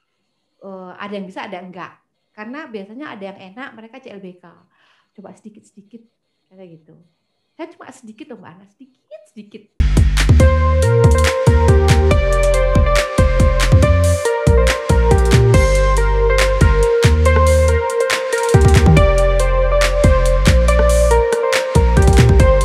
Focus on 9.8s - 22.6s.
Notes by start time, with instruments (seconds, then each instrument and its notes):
Already playing: 808-style bass G1
9.97 808-style bass G1, kick, closed hi-hat
10.18 clap, closed hi-hat
10.29 808-style bass D#2, kick
10.40 synth keys C5, kick, closed hi-hat
10.82 808-style bass A#2, synth keys A#4, closed hi-hat
11.04 808-style bass D#2, kick, closed hi-hat
11.11 synth keys C5, closed hi-hat
11.18 closed hi-hat
11.25 clap, closed hi-hat
11.47 808-style bass D#2, synth keys A#4, kick, closed hi-hat
11.68 808-style bass D#2, synth keys G4, kick, closed hi-hat
11.90 808-style bass D#2, kick, clap, closed hi-hat
12.11 808-style bass F1, synth keys D5, kick, closed hi-hat
12.33 closed hi-hat
12.43 closed hi-hat
12.54 synth keys C5, closed hi-hat
12.75 808-style bass F1, kick
12.86 synth keys D5
12.96 clap, closed hi-hat
13.18 808-style bass F1, synth keys C5, kick, closed hi-hat
13.40 808-style bass F1, kick, closed hi-hat
13.61 clap, closed hi-hat
13.72 808-style bass F2, kick
13.82 synth keys D5, kick, closed hi-hat
14.04 open hi-hat
14.25 synth keys A#4, closed hi-hat
14.47 808-style bass A#1, kick, closed hi-hat
14.57 synth keys C5
14.68 clap, closed hi-hat
14.89 808-style bass A#1, synth keys A#4, kick, closed hi-hat
15.11 808-style bass A#1, synth keys G4, kick, closed hi-hat
15.18 closed hi-hat
15.25 closed hi-hat
15.32 808-style bass A#2, kick, clap, closed hi-hat
15.54 808-style bass G1, synth keys C5, kick, closed hi-hat, crash
15.75 closed hi-hat
15.97 synth keys A#4, closed hi-hat
16.30 synth keys C5
16.39 clap, closed hi-hat
16.61 808-style bass G1, synth keys A#4, kick, closed hi-hat
16.83 closed hi-hat
17.04 808-style bass D#2, kick, clap, closed hi-hat
17.25 synth keys C5, closed hi-hat
17.36 cross-stick
17.47 open hi-hat
17.68 synth keys A#4, closed hi-hat
17.90 closed hi-hat
18.00 synth keys C5, closed hi-hat
18.10 clap, closed hi-hat
18.33 synth keys A#4, closed hi-hat
18.38 closed hi-hat
18.43 closed hi-hat
18.49 closed hi-hat
18.54 808-style bass D#2, synth keys G4, kick, closed hi-hat
18.61 808-style bass D#2, kick, closed hi-hat
18.68 closed hi-hat
18.75 808-style bass D#2, kick, clap, closed hi-hat
18.86 808-style bass D#3, kick
18.96 808-style bass F1, synth keys D5, kick, closed hi-hat
19.18 closed hi-hat
19.40 synth keys C5, closed hi-hat
19.72 synth keys D5
19.82 clap, closed hi-hat
20.04 808-style bass F1, synth keys C5, kick, closed hi-hat
20.26 closed hi-hat
20.36 808-style bass G1
20.47 808-style bass A#1, kick, clap, closed hi-hat
20.68 synth keys D5, closed hi-hat
20.79 cross-stick
20.89 open hi-hat
21.11 synth keys A#4, closed hi-hat
21.33 cross-stick, closed hi-hat
21.43 synth keys C5
21.53 clap, closed hi-hat
21.75 808-style bass A#1, synth keys A#4, kick, closed hi-hat
21.97 808-style bass A#1, synth keys G4, kick, closed hi-hat
22.02 closed hi-hat
22.07 808-style bass A#1, kick, closed hi-hat
22.13 closed hi-hat
22.18 808-style bass A#2, kick, clap, closed hi-hat
22.29 808-style bass A#1, kick
22.40 808-style bass G1, synth keys C5, kick, closed hi-hat
22.61 closed hi-hat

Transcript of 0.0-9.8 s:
eh, ada yang bisa, ada yang enggak. Karena biasanya ada yang enak, mereka CLBK coba sedikit-sedikit kayak gitu. Saya cuma sedikit tuh Mbak Ana, sedikit sedikit.